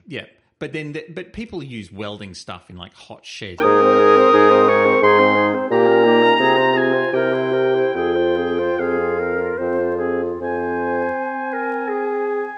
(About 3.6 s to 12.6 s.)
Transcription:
<<
  \new Staff \with { instrumentName = "Oboe" } { \time 3/4 \key f \minor \tempo 4 = 82 ees'''4. des'''8 c'''8 r8 | bes''4. aes''8 g''4 | g''4 f''4 r4 | aes''16 aes''16 aes''16 aes''16 aes''16 aes''16 aes''16 aes''16 aes''16 aes''16 aes''16 aes''16 | }
  \new Staff \with { instrumentName = "Flute" } { \time 3/4 \key f \minor aes'16 c''16 aes'16 c''16 aes'16 c''16 aes'16 c''16 aes'16 c''16 aes'16 c''16 | g'16 bes'16 g'16 bes'16 aes'16 c''16 aes'16 c''16 bes'16 c''16 bes'16 c''16 | aes'16 c''16 aes'16 c''16 aes'8 bes'8 c''8 aes'8 | aes''2. | }
  \new Staff \with { instrumentName = "French horn" } { \time 3/4 \key f \minor bes'2 aes'8 r8 | g'8 ees'8 f'4 e'8 g'8 | f'2~ f'8 r8 | c'2. | }
  \new Staff \with { instrumentName = "Clarinet" } { \time 3/4 \key f \minor ees'16 c'16 ees'16 c'16 ees'16 c'16 ees'16 c'16 ees'16 c'16 ees'16 c'16 | bes16 des'16 bes16 des'16 c'16 f'16 c'16 f'16 g'16 e'16 g'16 e'16 | c'16 f'16 c'16 f'16 c'16 f'16 c'16 f'16 c'16 f'16 c'16 f'16 | c''4. bes'8 aes'4 | }
  \new Staff \with { instrumentName = "Bassoon" } { \clef bass \time 3/4 \key f \minor aes,4 aes,4 aes,4 | bes,4 c4 c4 | f,4 f,4 f,4 | f,4 r2 | }
>>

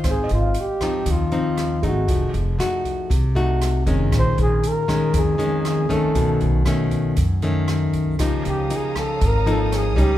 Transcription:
<<
  \new Staff \with { instrumentName = "Violin section" } { \time 4/4 \key aes \major \tempo 4 = 118 r1 | r1 | r1 | r1 |
<des'' f'' bes'' ees'''>1 | }
  \new Staff \with { instrumentName = "Grand piano" } { \time 4/4 \key aes \major c''16 ees''16 f''2. aes'8~ | aes'8 r2. r8 | r1 | r1 |
g'2. r4 | }
  \new Staff \with { instrumentName = "Flugelhorn" } { \time 4/4 \key aes \major aes'8 f'8 g'4 f'4. ges'8~ | ges'8 r2. r8 | c''8 aes'8 bes'4 aes'4. a'8~ | a'8 r2. r8 |
r8 g'8 aes'8 a'8 bes'8 a'8 aes'8 g'8 | }
  \new Staff \with { instrumentName = "Nylon-string guitar" } { \time 4/4 \key aes \major << { <ees' f' c''>4 r8 <f c' ees'>4 <f c' ees'>4 <a ees'>8~ | <a ees'>4 <a ees' ges'>4 r8 <a ees' ges'>4 <ees aes des'>8~ | <ees aes des'>4. <ees aes des'>4 <ees aes des'>4 <ees a des'>8~ | <ees a des'>4 <dis a cis'>4 r8 <dis a cis'>4. |
<f bes ees'>4 <f bes ees'>4 r8 <f bes ees'>4 <g des' ees'>8 | } \\ { aes,2 ees2 | f2 c2 | bes,2 f,2 | b,2 fis,2 |
des2 aes,2 | } >> }
  \new Staff \with { instrumentName = "Upright bass" } { \clef bass \time 4/4 \key aes \major aes,,8 aes,,8 r4 ees,4. aes,,8 | f,,8 f,,8 r4 c,4. f,,8 | bes,,8 bes,,8 r4 f,4. bes,,8 | b,,8 b,,8 r4 fis,4. b,,8 |
des,8 des,8 r4 aes,,4. des,8 | }
  \new DrumStaff \with { instrumentName = "Drums" } \drummode { \time 4/4 <hh bd ss>8 hh8 hh8 <hh bd ss>8 <hh bd>8 hh8 <hh ss>8 <hh bd>8 | <hh bd>8 hh8 <hh ss>8 <hh bd>8 <hh bd>8 hh8 <hh ss>8 <hh bd>8 | <hh bd ss>8 hh8 hh8 <hh bd ss>8 <hh bd>8 hh8 <hh ss>8 <hh bd>8 | <hh bd>8 hh8 <hh ss>8 <hh bd>8 <hh bd>8 hh8 <hh ss>8 <hh bd>8 |
<hh bd ss>8 hh8 hh8 <hh bd ss>8 <hh bd>8 hh8 <hh ss>8 <hh bd>8 | }
>>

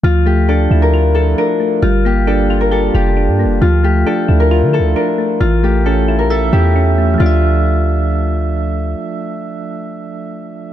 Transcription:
<<
  \new Staff \with { instrumentName = "Harp" } { \time 4/4 \key d \minor \tempo 4 = 134 f'8 g'8 a'8. bes'16 r8 a'8 bes'8 r8 | f'8 g'8 a'8. bes'16 a'8 g'4. | f'8 g'8 a'8. bes'16 r8 a'8 bes'8 r8 | f'8 g'8 a'8. bes'16 a'8 g'4. |
f'2. r4 | r1 | }
  \new Staff \with { instrumentName = "Synth keys" } { \time 4/4 \key d \minor f8 a8 d'8 e'8 f'8 e'8 d'8 a8 | g8 bes8 d'8 f'8 g'8 f'8 d'8 bes8 | f8 a8 d'8 e'8 f'8 e'8 d'8 a8 | e8 a8 cis'8 e'8 e''8 e'8 cis'8 a8 |
<f a d' e''>1~ | <f a d' e''>1 | }
  \new Staff \with { instrumentName = "808-style bass" } { \clef bass \time 4/4 \key d \minor d,4. d,4. r4 | g,,2~ g,,8 f,,8. g,16. f,,16. | d,4 r8 d,8. d16. d,16. r4 | a,,4.~ a,,16 bes,,8. e,4. |
d,1 | r1 | }
>>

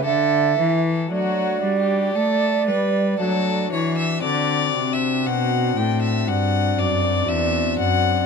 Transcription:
<<
  \new Staff \with { instrumentName = "Flute" } { \time 4/4 \key d \major \tempo 4 = 58 e''8 r8 d''2~ d''8 r8 | r2 d''2 | }
  \new Staff \with { instrumentName = "Violin" } { \time 4/4 \key d \major a'4 \tuplet 3/2 { fis'4 g'8 } a'8 b'8 a'8 cis''16 e''16 | \tuplet 3/2 { d''4 e''8 } fis''8 g''16 e''16 fis''8 d''8 e''8 fis''8 | }
  \new Staff \with { instrumentName = "Pipe organ" } { \time 4/4 \key d \major r4 <a d' fis'>4 r4 <a d' fis'>4 | <c' d' fis'>1 | }
  \new Staff \with { instrumentName = "Pipe organ" } { \clef bass \time 4/4 \key d \major d8 e8 fis8 g8 a8 g8 fis8 e8 | d8 c8 b,8 a,8 g,8 fis,8 e,8 fis,8 | }
  \new Staff \with { instrumentName = "Cello" } { \clef bass \time 4/4 \key d \major d8 e8 fis8 g8 a8 g8 fis8 e8 | d8 c8 b,8 a,8 g,8 fis,8 e,8 fis,8 | }
>>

